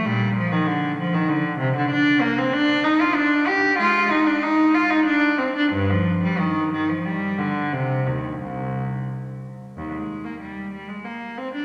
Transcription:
0.06 A#2 G3
0.36 F3
0.52 D#3
0.67 D3
0.99 F3
1.14 D#3
1.28 D3
1.59 C3
1.77 D3
1.90 D4
2.21 A#3
2.38 C4
2.53 D4
2.84 D#4
3.01 F4
3.15 D4
3.47 G4
3.78 G#3 F4
4.11 D#4
4.27 D4
4.43 D#4
4.74 F4
4.90 D#4
5.05 D4
5.38 C4
5.57 D4
5.72 G2
5.90 F3
6.23 G3
6.39 D#3
6.72 D#3
6.89 F3
7.05 G3
7.39 D3
7.72 C3
8.06 D#2
8.41 C2
9.77 D#2
9.92 G#3
10.25 A#3
10.41 G3
10.74 G3
10.89 G#3
11.05 A#3
11.38 C4
11.55 D4

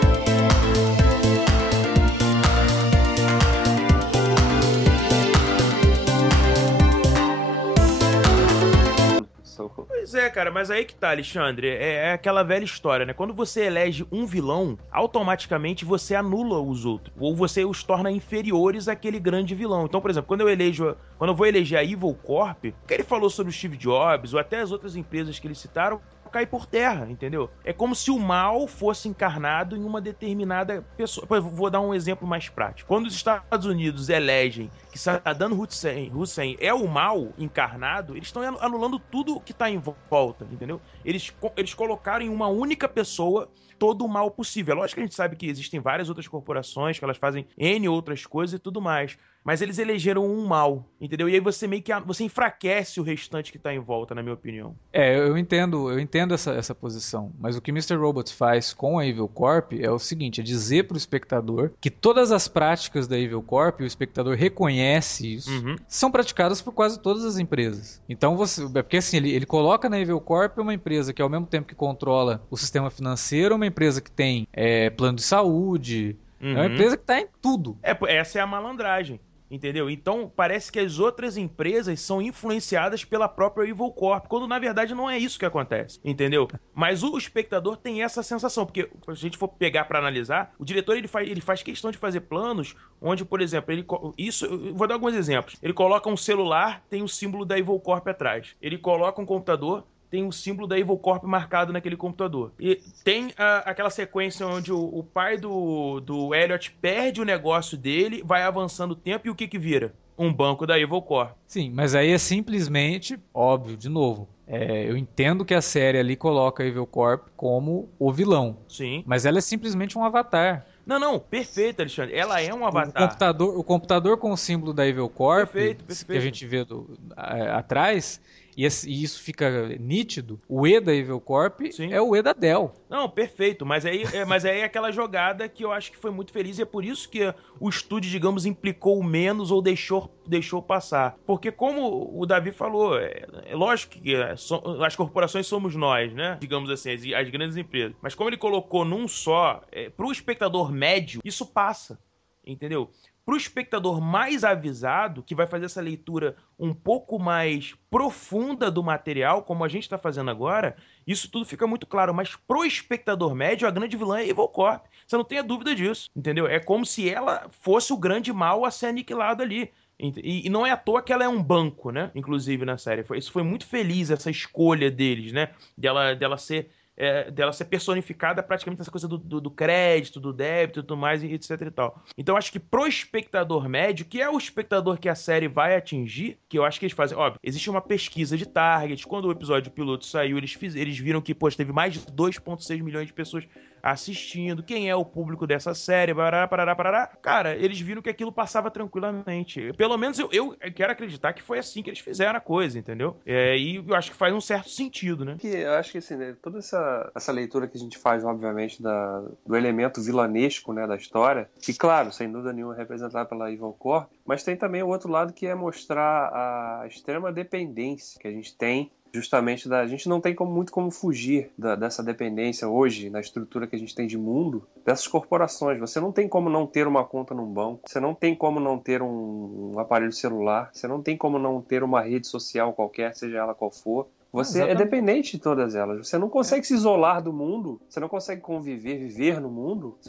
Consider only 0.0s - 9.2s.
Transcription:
Already playing: C4 E4 A4 C5 E5
0.02 A1 A3 A4 E5, kick, closed hi-hat
0.14 closed hi-hat
0.26 A2 C4 E4 A4 E5, open hi-hat
0.39 closed hi-hat
0.51 A1, kick, clap, closed hi-hat
0.63 C4 E4 A4 E5, closed hi-hat
0.75 A2, open hi-hat
0.87 closed hi-hat
0.99 A1 C4 E4 A4 E5, kick, closed hi-hat
1.11 closed hi-hat
1.23 A2 C4 E4 A4 E5, open hi-hat
1.35 closed hi-hat
1.47 A1, kick, clap, closed hi-hat
1.59 C4 E4 A4 E5, closed hi-hat
1.72 A2, open hi-hat
1.84 D4 F4 A#4 F5, closed hi-hat
1.96 A#1 A#3 A#4 D5 F5, kick, closed hi-hat
2.08 closed hi-hat
2.20 A#2 D4 F4 A#4 F5, open hi-hat
2.32 closed hi-hat
2.44 A#1, kick, clap, closed hi-hat
2.56 D4 F4 A#4 F5, closed hi-hat
2.68 A#2, open hi-hat
2.81 closed hi-hat
2.92 A#1 D4 F4 A#4 F5, kick, closed hi-hat
3.05 closed hi-hat
3.17 A#2 D4 F4 A#4 F5, open hi-hat
3.29 clap, closed hi-hat
3.41 A#1, kick, clap, closed hi-hat
3.53 D4 F4 A#4 F5, closed hi-hat
3.65 A#2, open hi-hat
3.77 D4 G4 B4 F5, closed hi-hat
3.89 B1 B3 G4 A4, kick, closed hi-hat
4.01 closed hi-hat
4.13 B2 D4 G4 B4 F5, open hi-hat
4.26 closed hi-hat
4.38 B1, kick, clap, closed hi-hat
4.50 D4 G4 B4 F5, closed hi-hat
4.62 B2, open hi-hat
4.74 closed hi-hat
4.86 B1 D4 G4 B4 F5, kick, closed hi-hat
4.98 closed hi-hat
5.10 B2 D4 G4 B4 F5, open hi-hat
5.22 closed hi-hat
5.35 B1, kick, clap, closed hi-hat
5.47 D4 G4 B4 F5, closed hi-hat
5.59 B2, open hi-hat
5.71 D4 G4 C5 G5, closed hi-hat
5.83 C2 D4 C5, kick, closed hi-hat
5.95 closed hi-hat
6.07 C3 D4 G4 C5 G5, open hi-hat
6.19 closed hi-hat
6.31 C2, kick, clap, closed hi-hat
6.43 D4 G4 C5 G5, closed hi-hat
6.55 C3, open hi-hat
6.68 closed hi-hat
6.80 C2 D4 G4 C5 G5, kick, closed hi-hat
6.92 closed hi-hat
7.04 C3, kick, open hi-hat
7.16 D4 G4 C5 A#5, clap, closed hi-hat
7.76 A1 A3 E4 C5 E5 A5 E6, kick, closed hi-hat, crash
7.89 C4, closed hi-hat
8.01 A2 A3 C4 E4 C5, open hi-hat
8.13 A4, closed hi-hat
8.25 A1 A3 F#4, kick, clap, closed hi-hat
8.37 A3 C4 E4 C5, closed hi-hat
8.49 A2 E4, clap, open hi-hat
8.61 F#4 A4, closed hi-hat
8.73 A1 A3 C4 E4 C5, kick, closed hi-hat
8.85 C4, closed hi-hat
8.97 A2 A3 C4 E4 C5, open hi-hat
9.10 A4, closed hi-hat

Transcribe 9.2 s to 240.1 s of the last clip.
sou... Pois é, cara, mas aí que tá, Alexandre. É, é, aquela velha história, né? Quando você elege um vilão, automaticamente você anula os outros. Ou você os torna inferiores àquele grande vilão. Então, por exemplo, quando eu elejo. Quando eu vou eleger a Evil Corp, o que ele falou sobre o Steve Jobs, ou até as outras empresas que eles citaram, cair por terra, entendeu? É como se o mal fosse encarnado em uma determinada pessoa. Vou dar um exemplo mais prático. Quando os Estados Unidos elegem que Saddam Hussein, Hussein é o mal encarnado, eles estão anulando tudo que está em volta, entendeu? Eles, eles colocaram em uma única pessoa todo o mal possível. É lógico que a gente sabe que existem várias outras corporações que elas fazem N outras coisas e tudo mais mas eles elegeram um mal, entendeu? E aí você meio que você enfraquece o restante que tá em volta, na minha opinião. É, eu entendo, eu entendo essa, essa posição, mas o que Mr. Robot faz com a Evil Corp é o seguinte, é dizer pro espectador que todas as práticas da Evil Corp, o espectador reconhece isso, uhum. são praticadas por quase todas as empresas. Então você, é porque assim, ele, ele coloca na Evil Corp uma empresa que ao mesmo tempo que controla o sistema financeiro, uma empresa que tem é, plano de saúde, Uhum. É uma uhum. empresa que está em tudo. É, essa é a malandragem. Entendeu? Então parece que as outras empresas são influenciadas pela própria Evil Corp, quando na verdade não é isso que acontece, entendeu? Mas o espectador tem essa sensação, porque se a gente for pegar para analisar, o diretor ele faz, ele faz questão de fazer planos onde, por exemplo, ele isso, vou dar alguns exemplos. Ele coloca um celular, tem o símbolo da Evil Corp atrás. Ele coloca um computador, tem o símbolo da Evil Corp marcado naquele computador. E tem a, aquela sequência onde o, o, pai do, do Elliot perde o negócio dele, vai avançando o tempo e o que que vira? Um banco da Evil Corp. Sim, mas aí é simplesmente, óbvio, de novo, é, eu entendo que a série ali coloca a Evil Corp como o vilão. Sim. Mas ela é simplesmente um avatar. Não, não, perfeito, Alexandre. Ela é um avatar. O computador, o computador com o símbolo da Evil Corp, perfeito, perfeito. que a gente vê do, a, atrás, e, isso fica nítido, o E da Evil Corp Sim. é o E da Dell. Não, perfeito, mas aí, é, mas aí é aquela jogada que eu acho que foi muito feliz e é por isso que o estúdio, digamos, implicou menos ou deixou, deixou passar. Porque como o Davi falou, é, é lógico que é, so, as corporações somos nós, né? Digamos assim, as, as, grandes empresas. Mas como ele colocou num só, é, para o espectador médio, isso passa. Entendeu? Para o espectador mais avisado, que vai fazer essa leitura um pouco mais profunda do material, como a gente está fazendo agora, isso tudo fica muito claro. Mas pro espectador médio, a grande vilã é Evil Corp. Você não tenha dúvida disso, entendeu? É como se ela fosse o grande mal a ser aniquilado ali. E, e, não é à toa que ela é um banco, né? Inclusive na série. Isso foi muito feliz, essa escolha deles, né? Dela, dela ser é, dela ser personificada praticamente essa coisa do, do, do, crédito, do débito e tudo mais, etc e tal. Então acho que pro espectador médio, que é o espectador que a série vai atingir, que eu acho que eles fazem, óbvio, existe uma pesquisa de target. Quando o episódio piloto saiu, eles, fiz, eles viram que, pô, teve mais de 2,6 milhões de pessoas assistindo, quem é o público dessa série, parará, parará, parará. Cara, eles viram que aquilo passava tranquilamente. Pelo menos eu, eu quero acreditar que foi assim que eles fizeram a coisa, entendeu? É, e eu acho que faz um certo sentido, né? Eu acho que assim, né, toda essa, essa leitura que a gente faz, obviamente, da, do elemento vilanesco né, da história, que, claro, sem dúvida nenhuma, é representado pela Evil Corp, mas tem também o outro lado que é mostrar a extrema dependência que a gente tem justamente da a gente não tem como, muito como fugir da, dessa dependência hoje na estrutura que a gente tem de mundo dessas corporações. Você não tem como não ter uma conta num banco, você não tem como não ter um, um aparelho celular, você não tem como não ter uma rede social qualquer, seja ela qual for. Você é Exatamente. dependente de todas elas. Você não consegue se isolar do mundo, você não consegue conviver, viver no mundo, se